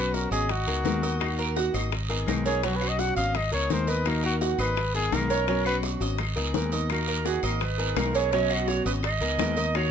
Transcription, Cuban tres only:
0, 0, Header, 1, 2, 480
1, 0, Start_track
1, 0, Tempo, 355872
1, 1629, Time_signature, 4, 2, 24, 8
1, 13364, End_track
2, 0, Start_track
2, 0, Title_t, "Cuban tres"
2, 0, Program_c, 0, 25
2, 0, Note_on_c, 0, 66, 68
2, 410, Note_off_c, 0, 66, 0
2, 431, Note_on_c, 0, 75, 75
2, 896, Note_off_c, 0, 75, 0
2, 912, Note_on_c, 0, 68, 74
2, 1377, Note_off_c, 0, 68, 0
2, 1391, Note_on_c, 0, 75, 72
2, 1856, Note_off_c, 0, 75, 0
2, 1869, Note_on_c, 0, 70, 70
2, 2103, Note_off_c, 0, 70, 0
2, 2108, Note_on_c, 0, 66, 67
2, 2342, Note_off_c, 0, 66, 0
2, 2349, Note_on_c, 0, 75, 73
2, 2816, Note_off_c, 0, 75, 0
2, 2830, Note_on_c, 0, 68, 78
2, 3296, Note_off_c, 0, 68, 0
2, 3312, Note_on_c, 0, 61, 85
2, 3540, Note_off_c, 0, 61, 0
2, 3556, Note_on_c, 0, 61, 76
2, 3787, Note_off_c, 0, 61, 0
2, 3796, Note_on_c, 0, 66, 71
2, 4260, Note_off_c, 0, 66, 0
2, 4282, Note_on_c, 0, 75, 68
2, 4743, Note_off_c, 0, 75, 0
2, 4754, Note_on_c, 0, 68, 74
2, 5219, Note_off_c, 0, 68, 0
2, 5234, Note_on_c, 0, 75, 75
2, 5699, Note_off_c, 0, 75, 0
2, 5711, Note_on_c, 0, 70, 70
2, 5945, Note_off_c, 0, 70, 0
2, 5950, Note_on_c, 0, 66, 66
2, 6184, Note_off_c, 0, 66, 0
2, 6194, Note_on_c, 0, 75, 72
2, 6659, Note_off_c, 0, 75, 0
2, 6671, Note_on_c, 0, 68, 79
2, 7137, Note_off_c, 0, 68, 0
2, 7149, Note_on_c, 0, 61, 82
2, 7375, Note_off_c, 0, 61, 0
2, 7391, Note_on_c, 0, 61, 75
2, 7624, Note_off_c, 0, 61, 0
2, 7633, Note_on_c, 0, 66, 69
2, 8098, Note_off_c, 0, 66, 0
2, 8114, Note_on_c, 0, 75, 73
2, 8578, Note_off_c, 0, 75, 0
2, 8587, Note_on_c, 0, 68, 75
2, 9054, Note_off_c, 0, 68, 0
2, 9067, Note_on_c, 0, 75, 70
2, 9301, Note_off_c, 0, 75, 0
2, 9547, Note_on_c, 0, 70, 72
2, 9781, Note_off_c, 0, 70, 0
2, 9788, Note_on_c, 0, 66, 63
2, 10022, Note_off_c, 0, 66, 0
2, 10029, Note_on_c, 0, 75, 76
2, 10495, Note_off_c, 0, 75, 0
2, 10510, Note_on_c, 0, 68, 77
2, 10975, Note_off_c, 0, 68, 0
2, 10993, Note_on_c, 0, 61, 85
2, 11217, Note_off_c, 0, 61, 0
2, 11233, Note_on_c, 0, 61, 83
2, 11464, Note_off_c, 0, 61, 0
2, 11469, Note_on_c, 0, 66, 77
2, 11934, Note_off_c, 0, 66, 0
2, 11950, Note_on_c, 0, 75, 72
2, 12415, Note_off_c, 0, 75, 0
2, 12428, Note_on_c, 0, 68, 74
2, 12893, Note_off_c, 0, 68, 0
2, 12913, Note_on_c, 0, 75, 76
2, 13364, Note_off_c, 0, 75, 0
2, 13364, End_track
0, 0, End_of_file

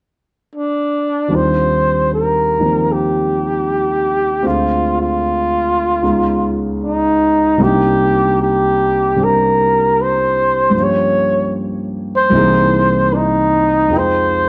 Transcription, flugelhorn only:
0, 0, Header, 1, 2, 480
1, 0, Start_track
1, 0, Key_signature, -3, "major"
1, 0, Tempo, 788436
1, 790, Time_signature, 4, 2, 24, 8
1, 8815, End_track
2, 0, Start_track
2, 0, Title_t, "Flugelhorn"
2, 0, Program_c, 0, 56
2, 336, Note_on_c, 0, 62, 66
2, 822, Note_on_c, 0, 72, 67
2, 831, Note_off_c, 0, 62, 0
2, 1287, Note_off_c, 0, 72, 0
2, 1302, Note_on_c, 0, 70, 67
2, 1778, Note_on_c, 0, 67, 66
2, 1787, Note_off_c, 0, 70, 0
2, 2722, Note_on_c, 0, 65, 71
2, 2731, Note_off_c, 0, 67, 0
2, 3044, Note_off_c, 0, 65, 0
2, 3048, Note_on_c, 0, 65, 72
2, 4024, Note_off_c, 0, 65, 0
2, 4160, Note_on_c, 0, 63, 69
2, 4641, Note_on_c, 0, 67, 75
2, 4650, Note_off_c, 0, 63, 0
2, 5111, Note_off_c, 0, 67, 0
2, 5125, Note_on_c, 0, 67, 75
2, 5623, Note_on_c, 0, 70, 74
2, 5632, Note_off_c, 0, 67, 0
2, 6097, Note_on_c, 0, 72, 80
2, 6106, Note_off_c, 0, 70, 0
2, 6594, Note_on_c, 0, 73, 78
2, 6603, Note_off_c, 0, 72, 0
2, 7046, Note_off_c, 0, 73, 0
2, 7403, Note_on_c, 0, 72, 86
2, 7992, Note_on_c, 0, 62, 53
2, 8002, Note_off_c, 0, 72, 0
2, 8014, Note_on_c, 0, 63, 70
2, 8023, Note_off_c, 0, 62, 0
2, 8509, Note_on_c, 0, 72, 82
2, 8518, Note_off_c, 0, 63, 0
2, 8815, Note_off_c, 0, 72, 0
2, 8815, End_track
0, 0, End_of_file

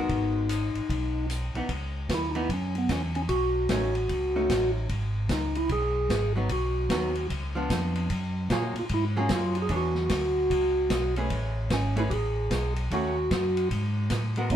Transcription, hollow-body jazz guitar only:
0, 0, Header, 1, 2, 480
1, 0, Start_track
1, 0, Tempo, 400534
1, 101, Time_signature, 4, 2, 24, 8
1, 17442, End_track
2, 0, Start_track
2, 0, Title_t, "Hollow-body jazz guitar"
2, 0, Program_c, 0, 26
2, 0, Note_on_c, 0, 56, 52
2, 0, Note_on_c, 0, 59, 55
2, 0, Note_on_c, 0, 66, 60
2, 0, Note_on_c, 0, 70, 62
2, 564, Note_off_c, 0, 56, 0
2, 567, Note_off_c, 0, 59, 0
2, 568, Note_off_c, 0, 66, 0
2, 570, Note_off_c, 0, 70, 0
2, 1864, Note_on_c, 0, 52, 45
2, 1878, Note_on_c, 0, 59, 61
2, 1886, Note_on_c, 0, 63, 52
2, 2013, Note_off_c, 0, 52, 0
2, 2019, Note_off_c, 0, 59, 0
2, 2023, Note_off_c, 0, 63, 0
2, 2817, Note_on_c, 0, 52, 62
2, 2821, Note_on_c, 0, 59, 70
2, 2824, Note_on_c, 0, 63, 72
2, 2970, Note_off_c, 0, 52, 0
2, 2972, Note_off_c, 0, 59, 0
2, 2974, Note_off_c, 0, 63, 0
2, 4429, Note_on_c, 0, 57, 55
2, 4442, Note_on_c, 0, 61, 61
2, 4451, Note_on_c, 0, 63, 62
2, 4707, Note_off_c, 0, 57, 0
2, 4713, Note_off_c, 0, 61, 0
2, 4718, Note_off_c, 0, 63, 0
2, 5222, Note_on_c, 0, 57, 51
2, 5227, Note_on_c, 0, 61, 55
2, 5227, Note_on_c, 0, 63, 54
2, 5837, Note_off_c, 0, 57, 0
2, 5840, Note_off_c, 0, 61, 0
2, 5840, Note_off_c, 0, 63, 0
2, 7618, Note_on_c, 0, 54, 55
2, 7628, Note_on_c, 0, 59, 60
2, 7641, Note_on_c, 0, 63, 66
2, 7773, Note_off_c, 0, 54, 0
2, 7777, Note_off_c, 0, 59, 0
2, 7784, Note_off_c, 0, 63, 0
2, 8274, Note_on_c, 0, 54, 52
2, 8279, Note_on_c, 0, 59, 56
2, 8287, Note_on_c, 0, 63, 56
2, 8550, Note_off_c, 0, 54, 0
2, 8553, Note_off_c, 0, 59, 0
2, 8557, Note_off_c, 0, 63, 0
2, 9052, Note_on_c, 0, 53, 67
2, 9066, Note_on_c, 0, 59, 57
2, 9070, Note_on_c, 0, 62, 71
2, 9672, Note_off_c, 0, 53, 0
2, 9679, Note_off_c, 0, 59, 0
2, 9682, Note_off_c, 0, 62, 0
2, 10196, Note_on_c, 0, 54, 52
2, 10208, Note_on_c, 0, 65, 56
2, 10210, Note_on_c, 0, 58, 52
2, 10212, Note_on_c, 0, 68, 61
2, 10471, Note_off_c, 0, 54, 0
2, 10477, Note_off_c, 0, 65, 0
2, 10478, Note_off_c, 0, 58, 0
2, 10479, Note_off_c, 0, 68, 0
2, 10983, Note_on_c, 0, 54, 59
2, 10984, Note_on_c, 0, 58, 60
2, 10990, Note_on_c, 0, 65, 61
2, 10993, Note_on_c, 0, 68, 67
2, 11597, Note_off_c, 0, 54, 0
2, 11598, Note_off_c, 0, 58, 0
2, 11601, Note_off_c, 0, 65, 0
2, 11602, Note_off_c, 0, 68, 0
2, 11622, Note_on_c, 0, 52, 51
2, 11624, Note_on_c, 0, 62, 61
2, 11634, Note_on_c, 0, 68, 53
2, 11641, Note_on_c, 0, 73, 51
2, 11903, Note_off_c, 0, 52, 0
2, 11904, Note_off_c, 0, 62, 0
2, 11909, Note_off_c, 0, 68, 0
2, 11913, Note_off_c, 0, 73, 0
2, 13391, Note_on_c, 0, 61, 56
2, 13392, Note_on_c, 0, 57, 49
2, 13401, Note_on_c, 0, 68, 53
2, 13407, Note_on_c, 0, 71, 56
2, 14000, Note_off_c, 0, 61, 0
2, 14001, Note_off_c, 0, 57, 0
2, 14005, Note_off_c, 0, 68, 0
2, 14008, Note_off_c, 0, 71, 0
2, 14336, Note_on_c, 0, 57, 57
2, 14342, Note_on_c, 0, 61, 60
2, 14352, Note_on_c, 0, 68, 65
2, 14355, Note_on_c, 0, 71, 69
2, 14489, Note_off_c, 0, 57, 0
2, 14493, Note_off_c, 0, 61, 0
2, 14497, Note_off_c, 0, 68, 0
2, 14499, Note_off_c, 0, 71, 0
2, 15481, Note_on_c, 0, 51, 60
2, 15485, Note_on_c, 0, 57, 57
2, 15488, Note_on_c, 0, 61, 68
2, 15498, Note_on_c, 0, 66, 65
2, 15751, Note_off_c, 0, 51, 0
2, 15753, Note_off_c, 0, 57, 0
2, 15755, Note_off_c, 0, 61, 0
2, 15760, Note_off_c, 0, 66, 0
2, 17225, Note_on_c, 0, 56, 55
2, 17231, Note_on_c, 0, 59, 53
2, 17237, Note_on_c, 0, 66, 55
2, 17237, Note_on_c, 0, 70, 54
2, 17373, Note_off_c, 0, 56, 0
2, 17376, Note_off_c, 0, 59, 0
2, 17379, Note_off_c, 0, 66, 0
2, 17379, Note_off_c, 0, 70, 0
2, 17442, End_track
0, 0, End_of_file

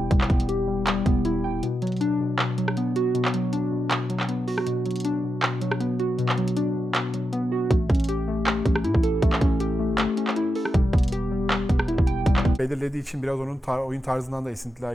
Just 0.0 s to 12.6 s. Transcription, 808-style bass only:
0, 0, Header, 1, 2, 480
1, 0, Start_track
1, 0, Key_signature, 2, "minor"
1, 0, Tempo, 379747
1, 139, Time_signature, 4, 2, 24, 8
1, 15909, End_track
2, 0, Start_track
2, 0, Title_t, "808-style bass"
2, 0, Program_c, 0, 38
2, 139, Note_on_c, 0, 28, 112
2, 369, Note_off_c, 0, 28, 0
2, 379, Note_on_c, 0, 28, 105
2, 1301, Note_off_c, 0, 28, 0
2, 1340, Note_on_c, 0, 28, 103
2, 1819, Note_on_c, 0, 26, 95
2, 1838, Note_off_c, 0, 28, 0
2, 1946, Note_on_c, 0, 28, 104
2, 1965, Note_off_c, 0, 26, 0
2, 2053, Note_off_c, 0, 28, 0
2, 9739, Note_on_c, 0, 33, 112
2, 9970, Note_off_c, 0, 33, 0
2, 9979, Note_on_c, 0, 33, 105
2, 10901, Note_off_c, 0, 33, 0
2, 10939, Note_on_c, 0, 33, 105
2, 11179, Note_on_c, 0, 45, 93
2, 11198, Note_off_c, 0, 33, 0
2, 11300, Note_off_c, 0, 45, 0
2, 11306, Note_on_c, 0, 33, 105
2, 11645, Note_off_c, 0, 33, 0
2, 11659, Note_on_c, 0, 33, 113
2, 11890, Note_off_c, 0, 33, 0
2, 11899, Note_on_c, 0, 33, 109
2, 12506, Note_on_c, 0, 31, 99
2, 12525, Note_off_c, 0, 33, 0
2, 12734, Note_off_c, 0, 31, 0
2, 13579, Note_on_c, 0, 28, 113
2, 13810, Note_off_c, 0, 28, 0
2, 13819, Note_on_c, 0, 28, 104
2, 14741, Note_off_c, 0, 28, 0
2, 14780, Note_on_c, 0, 28, 102
2, 15019, Note_on_c, 0, 26, 97
2, 15038, Note_off_c, 0, 28, 0
2, 15140, Note_off_c, 0, 26, 0
2, 15147, Note_on_c, 0, 28, 103
2, 15485, Note_off_c, 0, 28, 0
2, 15499, Note_on_c, 0, 28, 116
2, 15730, Note_off_c, 0, 28, 0
2, 15739, Note_on_c, 0, 28, 104
2, 15909, Note_off_c, 0, 28, 0
2, 15909, End_track
0, 0, End_of_file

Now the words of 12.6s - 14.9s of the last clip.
belirlediği için biraz onun tar- oyun tarzından da esintiler